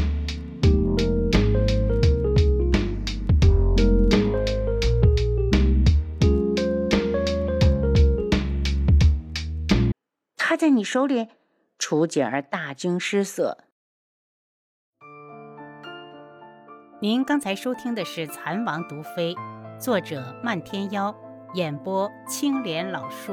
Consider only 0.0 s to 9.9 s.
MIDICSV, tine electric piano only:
0, 0, Header, 1, 2, 480
1, 0, Start_track
1, 0, Tempo, 697674
1, 437, Time_signature, 4, 2, 24, 8
1, 6826, End_track
2, 0, Start_track
2, 0, Title_t, "Tine electric piano"
2, 0, Program_c, 0, 4
2, 0, Note_on_c, 0, 53, 60
2, 0, Note_on_c, 0, 58, 54
2, 0, Note_on_c, 0, 60, 55
2, 0, Note_on_c, 0, 69, 76
2, 397, Note_off_c, 0, 53, 0
2, 402, Note_off_c, 0, 58, 0
2, 409, Note_off_c, 0, 60, 0
2, 415, Note_off_c, 0, 69, 0
2, 427, Note_on_c, 0, 53, 54
2, 430, Note_on_c, 0, 56, 44
2, 435, Note_on_c, 0, 63, 54
2, 436, Note_on_c, 0, 58, 50
2, 438, Note_on_c, 0, 67, 83
2, 670, Note_on_c, 0, 70, 83
2, 684, Note_off_c, 0, 67, 0
2, 897, Note_off_c, 0, 70, 0
2, 918, Note_on_c, 0, 68, 81
2, 1064, Note_on_c, 0, 72, 84
2, 1070, Note_off_c, 0, 68, 0
2, 1304, Note_on_c, 0, 70, 83
2, 1311, Note_off_c, 0, 72, 0
2, 1544, Note_on_c, 0, 68, 84
2, 1552, Note_off_c, 0, 70, 0
2, 1787, Note_on_c, 0, 65, 64
2, 1792, Note_off_c, 0, 68, 0
2, 2009, Note_off_c, 0, 65, 0
2, 2324, Note_off_c, 0, 53, 0
2, 2326, Note_off_c, 0, 56, 0
2, 2328, Note_off_c, 0, 63, 0
2, 2329, Note_off_c, 0, 58, 0
2, 2363, Note_on_c, 0, 67, 76
2, 2585, Note_on_c, 0, 55, 55
2, 2588, Note_on_c, 0, 56, 48
2, 2591, Note_on_c, 0, 58, 49
2, 2595, Note_on_c, 0, 63, 55
2, 2603, Note_on_c, 0, 70, 93
2, 2607, Note_off_c, 0, 67, 0
2, 2832, Note_on_c, 0, 68, 81
2, 2847, Note_off_c, 0, 70, 0
2, 2931, Note_off_c, 0, 55, 0
2, 2933, Note_off_c, 0, 56, 0
2, 2934, Note_off_c, 0, 58, 0
2, 2936, Note_off_c, 0, 63, 0
2, 2985, Note_on_c, 0, 72, 88
2, 2987, Note_off_c, 0, 68, 0
2, 3215, Note_on_c, 0, 70, 81
2, 3232, Note_off_c, 0, 72, 0
2, 3456, Note_on_c, 0, 68, 76
2, 3467, Note_off_c, 0, 70, 0
2, 3698, Note_on_c, 0, 67, 67
2, 3708, Note_off_c, 0, 68, 0
2, 3793, Note_on_c, 0, 55, 43
2, 3795, Note_on_c, 0, 56, 39
2, 3799, Note_on_c, 0, 58, 39
2, 3800, Note_on_c, 0, 63, 43
2, 3924, Note_off_c, 0, 67, 0
2, 4011, Note_off_c, 0, 55, 0
2, 4012, Note_off_c, 0, 56, 0
2, 4014, Note_off_c, 0, 58, 0
2, 4015, Note_off_c, 0, 63, 0
2, 4270, Note_on_c, 0, 54, 56
2, 4271, Note_on_c, 0, 61, 52
2, 4273, Note_on_c, 0, 56, 57
2, 4277, Note_on_c, 0, 65, 68
2, 4289, Note_on_c, 0, 68, 92
2, 4507, Note_off_c, 0, 68, 0
2, 4524, Note_on_c, 0, 72, 97
2, 4764, Note_on_c, 0, 70, 88
2, 4767, Note_off_c, 0, 72, 0
2, 4913, Note_off_c, 0, 70, 0
2, 4913, Note_on_c, 0, 73, 97
2, 5132, Note_off_c, 0, 73, 0
2, 5148, Note_on_c, 0, 72, 86
2, 5389, Note_on_c, 0, 70, 82
2, 5394, Note_off_c, 0, 72, 0
2, 5630, Note_on_c, 0, 68, 67
2, 5634, Note_off_c, 0, 70, 0
2, 5737, Note_off_c, 0, 68, 0
2, 6166, Note_off_c, 0, 54, 0
2, 6166, Note_off_c, 0, 61, 0
2, 6168, Note_off_c, 0, 56, 0
2, 6169, Note_off_c, 0, 65, 0
2, 6673, Note_on_c, 0, 54, 51
2, 6675, Note_on_c, 0, 56, 52
2, 6681, Note_on_c, 0, 61, 49
2, 6682, Note_on_c, 0, 65, 57
2, 6826, Note_off_c, 0, 54, 0
2, 6826, Note_off_c, 0, 56, 0
2, 6826, Note_off_c, 0, 61, 0
2, 6826, Note_off_c, 0, 65, 0
2, 6826, End_track
0, 0, End_of_file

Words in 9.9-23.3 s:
他在你手里？”楚景儿大惊失色。您刚才收听的是《蚕王毒妃》，作者漫天妖。演播：青莲老树。